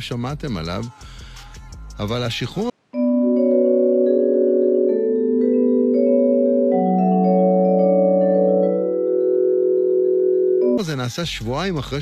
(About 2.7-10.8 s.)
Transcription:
2.93 B3 D5
3.08 C#4
3.22 F#4
3.36 C#4 C#5
3.51 F#4 B4
3.65 C#4
3.79 F#4
3.92 C#4
4.06 D4 G#4
4.20 C#4
4.34 F#4
4.47 C#4
4.62 F#4 G#4
4.75 C#4
4.89 A3 A4
5.02 B3
5.16 G4
5.28 B3
5.41 G4 B4
5.54 B3
5.68 G4
5.81 B3
5.94 C#4 C#5
6.07 B3
6.19 G4
6.32 B3
6.46 G4
6.59 B3
6.72 F#3 F#5
6.86 E4
6.98 A4 E5
7.12 C#4
7.24 A4 C#5
7.38 E4
7.52 A4
7.65 C#4 D5
7.79 D4 C#5
7.93 C#4
8.06 A4
8.21 C#4 A4
8.34 A4 B4
8.48 E4
8.63 E4 B4
8.78 F#4
8.92 G#4
9.07 F#4
9.20 G#4
9.35 F#4
9.49 G#4
9.62 F#4
9.77 G#4
9.90 F#4
10.04 G#4
10.20 F#4
10.34 G#4
10.48 F#4
10.61 B3 D5

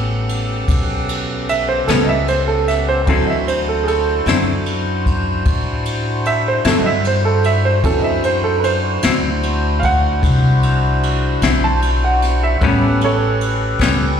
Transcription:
Already playing: A1 C#3 G3 B3 C#4 G4 A4
0.29 ride
0.68 B1, kick, ride
1.09 ride
1.49 E5, ride
1.69 C5
1.88 C#2 A2 G3 B3 C#4 A4, snare, ride
2.04 D#5
2.09 E5
2.28 C5, ride
2.48 A4
2.68 E5, snare, ride
2.89 C5
3.05 D2 D3 E3 F#3 C4 D4 E4 F#4 C5, kick, ride
3.09 F#3 C4 E4 A4
3.25 D#5
3.30 E5
3.48 C5, ride
3.69 A4
3.84 G#4
3.88 A4, ride
4.26 F#2 D3 F#3 C4 E4, snare, ride
4.66 ride
5.06 kick, ride
5.45 A2, kick, ride
5.86 ride
6.25 E5, ride
6.48 C5
6.65 G2 D3 F#3 C4 E4 A4, snare, ride
6.82 D#5
6.86 E5
7.05 C5, ride
7.25 A4
7.44 E5, ride
7.65 C5
7.83 F#2 E3 F#3 C4 D4 E4 F#4 A4 C5, kick, ride
8.00 D#5
8.04 E5
8.24 C5, ride
8.44 A4
8.60 B4, ride
8.64 C5
9.02 D2 D3 F#3 C4 E4, snare, ride
9.43 ride
9.80 F5, kick, ride
9.84 F#5
10.23 C2, kick, ride
10.63 ride
11.03 ride
11.42 B1 D3 F#3 C4 E4, snare, ride
11.64 A5
11.82 ride
12.04 F#5
12.22 snare, ride
12.43 E5
12.60 A1 A2 G3 B3 C#4 G4 A4 B4, kick, ride
12.64 C#4
13.01 A4 C#5, ride
13.41 ride
13.79 C#2 A2 G3 B3 C#4, snare, ride

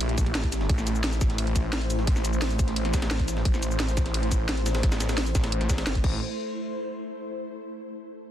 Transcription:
Already playing: A3 E4 G4
0.00 A#1, closed hi-hat, ride
0.09 closed hi-hat
0.18 kick, closed hi-hat, ride, cabasa
0.26 ride
0.35 A1, snare, closed hi-hat, ride
0.44 kick, snare, closed hi-hat
0.52 snare, closed hi-hat, ride, cabasa
0.61 snare
0.69 A1 C5, kick, closed hi-hat, ride
0.78 snare, cabasa
0.87 closed hi-hat, ride, cabasa
0.95 cabasa
1.04 snare, closed hi-hat, ride
1.13 snare, closed hi-hat, cabasa
1.21 kick, snare, closed hi-hat, ride, cabasa
1.30 snare, closed hi-hat
1.38 closed hi-hat, ride
1.47 closed hi-hat
1.56 kick, closed hi-hat, ride, cabasa
1.73 snare, closed hi-hat, ride
1.81 closed hi-hat
1.90 closed hi-hat, ride, cabasa
1.99 snare
2.07 A1, kick, closed hi-hat, ride
2.16 snare, cabasa
2.25 closed hi-hat, ride, cabasa
2.33 cabasa
2.42 snare, closed hi-hat, open hi-hat
2.50 closed hi-hat, cabasa
2.59 kick, closed hi-hat, ride, cabasa
2.68 snare, closed hi-hat
2.76 closed hi-hat, ride
2.85 snare, closed hi-hat
2.94 kick, snare, closed hi-hat, ride, cabasa
3.02 snare, ride
3.11 snare, closed hi-hat, ride
3.19 kick, snare, closed hi-hat
3.28 snare, closed hi-hat, ride, cabasa
3.37 snare
3.45 A1, kick, closed hi-hat, ride
3.54 snare, cabasa
3.63 closed hi-hat, ride, cabasa
3.71 cabasa
3.80 snare, closed hi-hat, ride
3.88 snare, closed hi-hat, cabasa
3.97 kick, snare, closed hi-hat, ride, cabasa
4.06 snare, closed hi-hat
4.14 closed hi-hat, ride
4.23 closed hi-hat
4.32 kick, closed hi-hat, ride, cabasa
4.49 snare, closed hi-hat, ride
4.57 closed hi-hat
4.66 snare, closed hi-hat, ride, cabasa
4.75 snare, ride
4.83 A1, kick, snare, closed hi-hat, ride
4.92 snare, ride, cabasa
5.00 snare, closed hi-hat, ride, cabasa
5.09 snare, ride, cabasa
5.18 snare, closed hi-hat, open hi-hat
5.26 closed hi-hat, cabasa
5.35 A1, kick, snare, closed hi-hat, ride, cabasa
5.44 snare, closed hi-hat, ride
5.52 closed hi-hat
5.61 snare, closed hi-hat
5.69 kick, snare, closed hi-hat, ride, cabasa
5.78 snare, ride
5.87 G1, snare, closed hi-hat, ride
5.95 kick, closed hi-hat
6.04 A1, kick, crash

